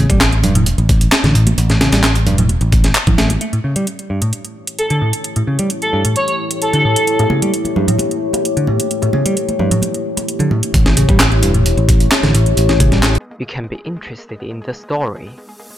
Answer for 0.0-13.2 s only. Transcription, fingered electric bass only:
0, 0, Header, 1, 2, 480
1, 0, Start_track
1, 0, Tempo, 458015
1, 1656, Time_signature, 4, 2, 24, 8
1, 13815, End_track
2, 0, Start_track
2, 0, Title_t, "Fingered electric bass"
2, 0, Program_c, 0, 33
2, 101, Note_on_c, 0, 33, 105
2, 456, Note_off_c, 0, 33, 0
2, 456, Note_on_c, 0, 28, 102
2, 763, Note_off_c, 0, 28, 0
2, 819, Note_on_c, 0, 33, 99
2, 1123, Note_off_c, 0, 33, 0
2, 1297, Note_on_c, 0, 33, 99
2, 1602, Note_off_c, 0, 33, 0
2, 1654, Note_on_c, 0, 33, 98
2, 1962, Note_off_c, 0, 33, 0
2, 2016, Note_on_c, 0, 33, 107
2, 2375, Note_off_c, 0, 33, 0
2, 2375, Note_on_c, 0, 28, 101
2, 2683, Note_off_c, 0, 28, 0
2, 2735, Note_on_c, 0, 33, 100
2, 3041, Note_off_c, 0, 33, 0
2, 3219, Note_on_c, 0, 33, 99
2, 3523, Note_off_c, 0, 33, 0
2, 11257, Note_on_c, 0, 33, 97
2, 11564, Note_off_c, 0, 33, 0
2, 11619, Note_on_c, 0, 33, 111
2, 11974, Note_off_c, 0, 33, 0
2, 11974, Note_on_c, 0, 28, 103
2, 12282, Note_off_c, 0, 28, 0
2, 12337, Note_on_c, 0, 33, 100
2, 12642, Note_off_c, 0, 33, 0
2, 12819, Note_on_c, 0, 33, 102
2, 13123, Note_off_c, 0, 33, 0
2, 13176, Note_on_c, 0, 33, 99
2, 13483, Note_off_c, 0, 33, 0
2, 13540, Note_on_c, 0, 33, 108
2, 13815, Note_off_c, 0, 33, 0
2, 13815, End_track
0, 0, End_of_file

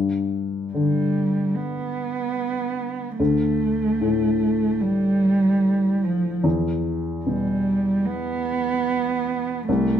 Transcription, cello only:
0, 0, Header, 1, 2, 480
1, 0, Start_track
1, 0, Tempo, 819672
1, 1868, Tempo, 810811
1, 1869, Time_signature, 4, 2, 24, 8
1, 5895, End_track
2, 0, Start_track
2, 0, Title_t, "Cello"
2, 0, Program_c, 0, 42
2, 429, Note_on_c, 0, 55, 47
2, 911, Note_on_c, 0, 59, 60
2, 919, Note_off_c, 0, 55, 0
2, 1861, Note_off_c, 0, 59, 0
2, 1865, Note_on_c, 0, 57, 63
2, 2827, Note_on_c, 0, 55, 66
2, 2836, Note_off_c, 0, 57, 0
2, 3553, Note_on_c, 0, 53, 54
2, 3562, Note_off_c, 0, 55, 0
2, 3795, Note_off_c, 0, 53, 0
2, 4272, Note_on_c, 0, 55, 57
2, 4750, Note_on_c, 0, 59, 77
2, 4759, Note_off_c, 0, 55, 0
2, 5707, Note_off_c, 0, 59, 0
2, 5709, Note_on_c, 0, 57, 76
2, 5895, Note_off_c, 0, 57, 0
2, 5895, End_track
0, 0, End_of_file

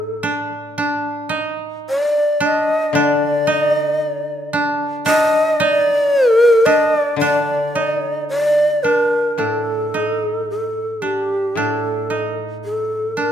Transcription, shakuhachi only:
0, 0, Header, 1, 2, 480
1, 0, Start_track
1, 0, Tempo, 1077199
1, 351, Time_signature, 2, 2, 24, 8
1, 1313, Tempo, 1060071
1, 3233, Tempo, 1096892
1, 4673, Tempo, 1073345
1, 5941, End_track
2, 0, Start_track
2, 0, Title_t, "Shakuhachi"
2, 0, Program_c, 0, 77
2, 0, Note_on_c, 0, 69, 97
2, 96, Note_off_c, 0, 69, 0
2, 844, Note_on_c, 0, 74, 96
2, 1092, Note_on_c, 0, 75, 94
2, 1099, Note_off_c, 0, 74, 0
2, 1325, Note_on_c, 0, 74, 89
2, 1332, Note_off_c, 0, 75, 0
2, 1583, Note_off_c, 0, 74, 0
2, 1583, Note_on_c, 0, 75, 89
2, 1637, Note_off_c, 0, 75, 0
2, 1637, Note_on_c, 0, 74, 89
2, 2034, Note_off_c, 0, 74, 0
2, 2271, Note_on_c, 0, 75, 113
2, 2517, Note_on_c, 0, 74, 122
2, 2524, Note_off_c, 0, 75, 0
2, 2838, Note_off_c, 0, 74, 0
2, 2838, Note_on_c, 0, 70, 122
2, 2993, Note_on_c, 0, 75, 103
2, 3000, Note_off_c, 0, 70, 0
2, 3133, Note_off_c, 0, 75, 0
2, 3133, Note_on_c, 0, 74, 103
2, 3235, Note_off_c, 0, 74, 0
2, 3237, Note_on_c, 0, 74, 81
2, 3695, Note_off_c, 0, 74, 0
2, 3716, Note_on_c, 0, 74, 97
2, 3954, Note_on_c, 0, 70, 82
2, 3960, Note_off_c, 0, 74, 0
2, 4198, Note_on_c, 0, 69, 67
2, 4204, Note_off_c, 0, 70, 0
2, 4675, Note_off_c, 0, 69, 0
2, 4686, Note_on_c, 0, 69, 64
2, 4916, Note_on_c, 0, 67, 67
2, 4923, Note_off_c, 0, 69, 0
2, 5159, Note_on_c, 0, 69, 63
2, 5166, Note_off_c, 0, 67, 0
2, 5521, Note_off_c, 0, 69, 0
2, 5644, Note_on_c, 0, 69, 68
2, 5876, Note_on_c, 0, 70, 72
2, 5883, Note_off_c, 0, 69, 0
2, 5941, Note_off_c, 0, 70, 0
2, 5941, End_track
0, 0, End_of_file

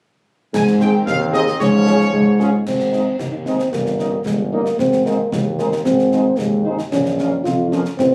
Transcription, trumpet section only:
0, 0, Header, 1, 2, 480
1, 0, Start_track
1, 0, Key_signature, -4, "major"
1, 0, Tempo, 531444
1, 490, Time_signature, 2, 2, 24, 8
1, 7357, End_track
2, 0, Start_track
2, 0, Title_t, "Trumpet section"
2, 0, Program_c, 0, 61
2, 482, Note_on_c, 0, 80, 98
2, 592, Note_off_c, 0, 80, 0
2, 722, Note_on_c, 0, 79, 92
2, 832, Note_off_c, 0, 79, 0
2, 956, Note_on_c, 0, 77, 115
2, 1067, Note_off_c, 0, 77, 0
2, 1197, Note_on_c, 0, 75, 104
2, 1426, Note_off_c, 0, 75, 0
2, 1434, Note_on_c, 0, 73, 119
2, 2365, Note_off_c, 0, 73, 0
2, 2645, Note_on_c, 0, 75, 45
2, 2732, Note_off_c, 0, 75, 0
2, 3128, Note_on_c, 0, 75, 44
2, 3214, Note_off_c, 0, 75, 0
2, 3605, Note_on_c, 0, 75, 50
2, 3692, Note_off_c, 0, 75, 0
2, 4079, Note_on_c, 0, 75, 46
2, 4167, Note_off_c, 0, 75, 0
2, 4566, Note_on_c, 0, 72, 47
2, 4653, Note_off_c, 0, 72, 0
2, 5045, Note_on_c, 0, 72, 40
2, 5132, Note_off_c, 0, 72, 0
2, 5533, Note_on_c, 0, 72, 51
2, 5619, Note_off_c, 0, 72, 0
2, 6005, Note_on_c, 0, 72, 46
2, 6093, Note_off_c, 0, 72, 0
2, 6495, Note_on_c, 0, 77, 52
2, 6580, Note_off_c, 0, 77, 0
2, 6971, Note_on_c, 0, 77, 50
2, 7057, Note_off_c, 0, 77, 0
2, 7357, End_track
0, 0, End_of_file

